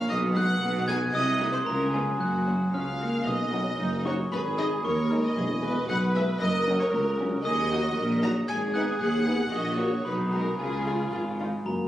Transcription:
0.09 B1 B2 D#5 D#6
0.35 G#3 D#4 G#4 F#5 F#6
0.61 B1 B2
0.87 G#3 D#4 G#4 G#5 G#6
1.12 C2 C3 D#5 D#6
1.40 A3 D#4 F#4
1.52 C5 C6
1.64 C#2 C#3 A#4 A#5
1.89 B3 G#4
1.93 C#4 F4 G#5
2.18 F#1 F#2 F#4 F#6
2.46 A#3 C#4 F#4
2.72 C#2 C#4 F5 F6
2.99 A#3 F#4
3.26 B1 B2 D#5 D#6
3.52 F#3 D#4 F#4
3.79 F#1 F#2 D#4
4.04 F#3 D#4 F#4 C#5 C#6
4.32 G#1 G#2 G#4 B4 B5
4.57 G#3 D#4 G#4 D#5 D#6
4.83 D#2 A#4 C#5 C#6
5.10 G#3 D#4 G#4
5.24 D#5 D#6
5.36 E1 E2 G#4
5.62 G#3 B3 E4 G#4 B4
5.88 B1 B2 B4 F#5 F#6
6.14 G#3 B3 E4 G#4 E5 E6
6.39 F#1 F#2 A#4 D#5 D#6
6.66 F#3 C#4 F#4
6.80 C#5 C#6
6.91 C#2 A#4 A#5
6.95 C#2
7.19 F#3 C#4 F#4
7.43 D#2 G#4 D#5 D#6
7.71 F#3 D#4 F#4
7.96 A#1 A#2 A#4
8.22 F#3 D#4 F#4 A#5 A#6
8.48 G#1 G#2 G#4 G#5 G#6
8.74 B3 D#4 B4 F#5 F#6
9.00 D#2 F#5 F#6
9.26 B3 D#4 B4
9.51 A#1 A#2 F#4 D#5 D#6
9.77 A#3 F#4 A#4 C#5 C#6
10.04 B1 B2 D#4 B4 B5
10.31 G#3 F#4 G#4 A#4 A#5
10.58 C#2 C#3 F4 G#4 G#5
10.86 G#3 F4 G#4
11.12 G#1 G#2 F4
11.38 G#3 D#4 F4
11.66 F#1 F#2 A#3 F#4 A#5

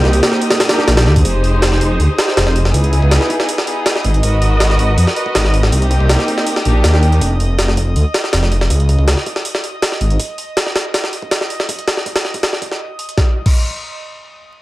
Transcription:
Already playing: A#3 C4 D#4 G4 D#5 D#6
0.04 C2, snare
0.13 open hi-hat
0.23 snare, open hi-hat
0.32 snare
0.42 open hi-hat
0.50 snare, open hi-hat
0.60 snare, open hi-hat
0.69 A#3 D4 D#4 G4, snare, open hi-hat
0.79 snare
0.88 A#1, snare, open hi-hat
0.97 A#3 D4 D#4 G4, snare, open hi-hat
1.06 D2, snare
1.16 kick, open hi-hat
1.24 F1 D#4 G4 G#4 C5 D#5 D#6, kick, open hi-hat
1.44 open hi-hat
1.62 snare, open hi-hat
1.72 snare
1.81 kick, open hi-hat
2.00 D2, open hi-hat
2.18 D#4 G4 G#4 C5, snare, open hi-hat
2.28 snare
2.37 F1, snare, open hi-hat
2.47 snare
2.56 open hi-hat
2.65 snare
2.74 C#2 B3 D#4 E4 G#4, kick, open hi-hat
2.84 closed hi-hat
2.93 kick, open hi-hat
3.02 C#2, kick
3.11 snare, open hi-hat
3.21 snare
3.30 kick, open hi-hat
3.40 snare
3.49 open hi-hat
3.58 snare
3.67 B3 D#4 E4 G#4, open hi-hat
3.86 snare, open hi-hat
3.96 snare
4.04 G#1, open hi-hat
4.14 closed hi-hat
4.23 G#1 F#4 A#4 B4 D#5, kick, open hi-hat
4.42 open hi-hat
4.60 snare, open hi-hat
4.70 snare
4.79 kick, open hi-hat
4.98 F2, kick, open hi-hat
5.07 snare
5.16 F#4 A#4 B4 D#5, open hi-hat
5.26 kick
5.35 G#1, snare, open hi-hat
5.45 snare
5.54 open hi-hat
5.63 snare
5.72 C2 A#3 C4 D#4 G4, kick, open hi-hat
5.82 closed hi-hat
5.91 kick, open hi-hat
6.00 C2, kick
6.09 snare, open hi-hat
6.19 snare
6.28 kick, open hi-hat
6.38 snare
6.47 open hi-hat
6.56 snare
6.65 A#1 A#3 D4 D#4 G4, open hi-hat
6.84 D#2, snare, open hi-hat
6.93 A#3 D4 D#4 G4, snare
7.03 open hi-hat
7.12 closed hi-hat
7.21 F1, kick, open hi-hat
7.40 open hi-hat
7.59 snare, open hi-hat
7.68 snare
7.77 kick, open hi-hat
7.96 D2, open hi-hat
8.14 snare, open hi-hat
8.24 snare
8.33 F1, snare, open hi-hat
8.43 snare
8.52 open hi-hat
8.61 snare
8.70 C#2, kick, open hi-hat
8.80 closed hi-hat
8.89 kick, open hi-hat
8.99 C#2, kick
9.08 snare, open hi-hat
9.17 snare
9.26 kick, open hi-hat
9.36 snare
9.45 open hi-hat
9.55 snare
9.64 open hi-hat
9.82 snare, open hi-hat
9.92 snare
10.01 G#1, open hi-hat
10.10 closed hi-hat
10.20 kick, open hi-hat
10.38 open hi-hat
10.57 snare, open hi-hat
10.67 snare
10.76 snare, open hi-hat
10.94 snare, open hi-hat
11.04 snare
11.13 open hi-hat
11.22 kick
11.31 snare, open hi-hat
11.41 snare
11.50 open hi-hat
11.60 snare
11.69 kick, open hi-hat
11.79 closed hi-hat
11.88 snare, open hi-hat
11.97 snare
12.06 kick, open hi-hat
12.16 snare, open hi-hat
12.25 snare
12.34 kick, open hi-hat
12.43 snare, open hi-hat
12.53 snare
12.62 kick, open hi-hat
12.72 snare
12.99 open hi-hat
13.09 closed hi-hat
13.18 kick, snare
13.46 kick, crash

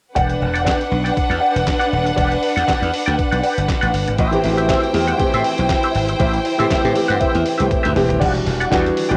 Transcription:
0.15 E1 D4 G4 B4 D5 F#5, kick, closed hi-hat
0.30 muted clean electric guitar stroke, closed hi-hat
0.40 E1, muted clean electric guitar stroke
0.54 G4 D5 F#5, closed hi-hat
0.64 G4 D5 F#5, kick, snare, clap, closed hi-hat
0.79 muted clean electric guitar stroke, closed hi-hat
0.91 B1, muted clean electric guitar stroke
1.04 G4 D5 G5, closed hi-hat
1.17 muted clean electric guitar stroke, kick, closed hi-hat
1.30 E2 G4 D5 F#5, closed hi-hat
1.40 G4 D5 F#5
1.54 E1, muted clean electric guitar stroke, closed hi-hat
1.65 muted clean electric guitar stroke, kick, snare, clap, closed hi-hat
1.79 G4 D5 F#5, closed hi-hat
1.92 D#1, muted clean electric guitar stroke
2.06 muted clean electric guitar stroke, closed hi-hat
2.16 E1 G4 D5 F#5, kick, closed hi-hat
2.31 muted clean electric guitar stroke, closed hi-hat
2.42 muted clean electric guitar stroke, open hi-hat
2.56 E2 G4 D5 F#5, closed hi-hat
2.68 G4 D5 F#5, muted slap bass stroke, kick, snare, clap, closed hi-hat
2.82 E2, muted clean electric guitar stroke, closed hi-hat
2.92 muted clean electric guitar stroke, open hi-hat
3.06 D2 G4 D5 G5, closed hi-hat
3.17 muted clean electric guitar stroke, kick, closed hi-hat
3.31 B1 G4 D5 F#5, closed hi-hat
3.42 G4 D5 F#5, open hi-hat
3.56 G1, muted clean electric guitar stroke, closed hi-hat
3.68 muted clean electric guitar stroke, kick, snare, clap, closed hi-hat
3.81 A1 G4 D5 F#5, closed hi-hat
3.93 G1, muted clean electric guitar stroke, open hi-hat
4.08 G#1, muted clean electric guitar stroke, closed hi-hat
4.18 A1 E4 G4 C5 E5 G5, kick, closed hi-hat
4.31 E3 A3 C4 G4, muted clean electric guitar stroke, closed hi-hat
4.43 A1 E3 A3 C4 F#4, muted clean electric guitar stroke, open hi-hat
4.50 G4
4.57 G4 C5 E5, closed hi-hat
4.69 G4 C5 E5, kick, snare, clap, closed hi-hat
4.83 muted clean electric guitar stroke, closed hi-hat
4.93 E2 E3 A3 C4 G4, muted clean electric guitar stroke, open hi-hat
5.08 G4 C5 F#5, closed hi-hat
5.18 E3 A3 C4 G4, muted slap bass stroke, muted clean electric guitar stroke, kick, closed hi-hat
5.34 A2 G4 C5 E5, closed hi-hat
5.44 muted clean electric guitar stroke, open hi-hat
5.58 B1, muted clean electric guitar stroke, closed hi-hat
5.69 muted clean electric guitar stroke, kick, snare, clap, closed hi-hat
5.83 G4 C5 E5, closed hi-hat
5.95 G#1, muted clean electric guitar stroke, open hi-hat
6.09 muted clean electric guitar stroke, closed hi-hat
6.19 A1 G4 C5 E5, kick, closed hi-hat
6.33 closed hi-hat
6.45 muted clean electric guitar stroke, open hi-hat
6.58 A2 E3 A3 C4 G4 C5 E5, closed hi-hat
6.70 G4 C5 E5, muted slap bass stroke, kick, snare, clap, closed hi-hat
6.83 A2 E3 A3 C4 G4, muted clean electric guitar stroke, closed hi-hat
6.94 E3 A3 C4 G4, muted clean electric guitar stroke, open hi-hat
7.08 G2 G4 C5 F#5, closed hi-hat
7.19 G4 C5 E5, kick, closed hi-hat
7.34 E2, muted clean electric guitar stroke, closed hi-hat
7.44 muted clean electric guitar stroke, open hi-hat
7.58 C2 E3 A3 C4 G4 C5 E5, closed hi-hat
7.69 muted clean electric guitar stroke, kick, closed hi-hat, high tom
7.83 D2 G4 C5 E5, closed hi-hat, mid tom
7.95 E1 E3 A3 C4 G4, muted clean electric guitar stroke, mid tom, open hi-hat
8.09 D#1, muted clean electric guitar stroke, closed hi-hat, floor tom
8.20 E1 E3 G3 D4 F4 G4 D5 F#5, kick, closed hi-hat, crash
8.28 F#4
8.35 muted clean electric guitar stroke, closed hi-hat
8.46 E1, muted clean electric guitar stroke, open hi-hat
8.60 G4 D5 F#5, closed hi-hat
8.71 E2 E3 G3 D4 F#4 G4 D5 F#5, kick, snare, clap, closed hi-hat
8.84 muted clean electric guitar stroke, closed hi-hat
8.96 muted clean electric guitar stroke, open hi-hat
9.09 A1 E3 G3 D4 F#4 G4 D5 G5, closed hi-hat

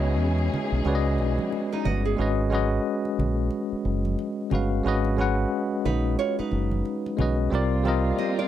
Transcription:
Already playing: C#2 G#3 B3 C#4 D#4 E4 F#4 G#4 B4 C#5 D#5
0.19 E2
0.39 muted conga
0.54 low conga
0.72 B1
0.84 C#2 G#3 C#4 F#4 B4, muted conga
0.88 D5
0.95 D#5
1.18 B1, high conga
1.39 high conga
1.52 muted conga
1.72 D#4 B4, muted conga
1.85 G1 F#4 D#5, high conga, low conga
2.05 B3 G#4
2.17 G#1 G#3 C#4 F#4 B4
2.22 D#5
2.50 G#3 C#4 F#4 B4, high conga
2.55 D#5
3.05 muted conga
3.19 A#1, low conga
3.51 muted conga
3.72 muted fingered electric bass stroke
3.85 F#1, high conga
4.05 high conga
4.19 muted conga
4.50 G1 G#3 C#4 F#4 B4, high conga, low conga
4.55 F5
4.84 G#1 G#3 C#4 F#4 B4
4.88 D#5
5.05 muted conga
5.17 G#3 C#4 F#4 B4, high conga
5.21 F#5
5.85 A#1 D#4 B4, low conga
6.19 F4 C#5
6.39 D#4 B4, muted fingered electric bass stroke, muted conga
6.51 F#1, high conga
6.71 high conga
6.85 muted conga
7.06 muted conga
7.17 B1 G#3 C#4 F#4 B4, high conga, low conga
7.22 D#5
7.50 C2 G3 A#3 C4 F4 A#4
7.55 D5
7.84 G3 C4 F4 A#4, high conga
7.88 D#5
8.18 G4 D#5, muted conga
8.39 F4 D5

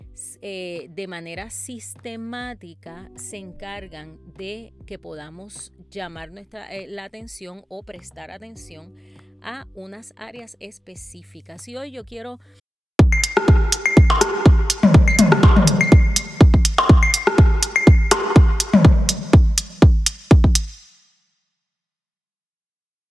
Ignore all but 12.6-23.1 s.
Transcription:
12.99 kick
13.12 claves
13.24 closed hi-hat
13.37 cross-stick
13.48 kick
13.72 closed hi-hat
13.86 claves
13.97 kick
14.10 percussion blips
14.21 cross-stick, closed hi-hat
14.46 kick
14.70 closed hi-hat
14.83 mid tom
14.94 kick
15.08 claves
15.19 closed hi-hat, mid tom
15.32 cross-stick
15.43 kick, percussion blips
15.56 mid tom
15.67 closed hi-hat
15.81 claves
15.92 kick
16.16 closed hi-hat
16.41 kick
16.54 kick
16.65 closed hi-hat
16.78 percussion blips
16.89 kick
17.03 claves
17.14 closed hi-hat
17.27 cross-stick
17.38 kick
17.63 closed hi-hat
17.76 claves
17.87 kick
18.11 cross-stick, closed hi-hat, percussion blips
18.36 kick
18.60 closed hi-hat
18.73 mid tom
18.85 kick
19.09 closed hi-hat
19.33 kick
19.58 closed hi-hat
19.82 kick
20.06 closed hi-hat
20.31 kick
20.44 kick
20.55 closed hi-hat

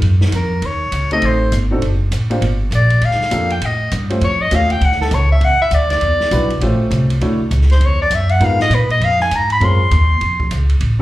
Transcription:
0.02 F#2, ride
0.21 snare
0.32 F2 A#4, hi-hat pedal, ride
0.62 D#2 C#5, ride
0.92 C#2, hi-hat pedal, ride
1.11 A3 C4 D#4 G4 A4 D#5, ride
1.22 A1, ride
1.26 C5
1.52 G1, hi-hat pedal, ride
1.71 C4 D4 D#4 F#4 A4
1.81 F#1, ride
2.11 A1, hi-hat pedal, ride
2.30 A#3 D4 F4 G4 C5, ride
2.41 G1, ride
2.71 A#1, hi-hat pedal, ride
2.75 D5
2.90 ride
3.01 D2 F5, ride
3.11 snare
3.20 muted upright bass stroke, snare
3.31 F2 A#3 D4 F4 G4 A4, hi-hat pedal, ride
3.50 G5, ride
3.62 A2 D#5, ride
3.91 G2, hi-hat pedal, ride
4.09 A3 C#4 F4 G4 C5, ride
4.21 F2 C#5, ride
4.42 D#5
4.51 D#2 A3 C#4 F4 G4 C#5 F5, hi-hat pedal, ride
4.70 G5, ride
4.81 D2 F#5, ride
4.92 snare
5.01 A4, snare
5.11 C#2 C#5, hi-hat pedal, ride
5.32 E5
5.41 E2 F#5, ride
5.62 E5
5.71 D2 D5, hi-hat pedal, ride
5.90 D5, snare, ride
6.01 E2, ride
6.20 snare
6.31 B1 G3 D4 E4 F#4 B4, hi-hat pedal, ride
6.50 ride
6.61 A1 A3 C#4 F4 G4 C5, ride
6.80 muted upright bass stroke
6.91 C2, hi-hat pedal, ride
7.10 ride
7.21 D2 A3 D4 E4 F#4 C#5, ride
7.40 muted upright bass stroke
7.51 C#2, hi-hat pedal, ride
7.61 snare
7.70 C5, snare, ride
7.80 E2, ride
7.85 C#5
8.02 D5
8.10 F#2, hi-hat pedal, ride
8.15 E5
8.29 F#5, ride
8.40 G#2 G#3 B3 D#4 F4 A#4, ride
8.45 F5
8.60 D#5, snare
8.70 A#2, hi-hat pedal, ride
8.75 B4
8.90 D#5, ride
9.00 F2 F5, ride
9.20 G#5, snare
9.31 G#2, hi-hat pedal, ride
9.35 A#5
9.50 B5, ride
9.60 F#2 G#3 C4 C#4 F4 A#4, ride
9.64 C6
9.91 D#2, hi-hat pedal, ride
10.21 F2, ride
10.40 kick
10.51 C#2, hi-hat pedal, ride
10.70 ride
10.81 A1, ride

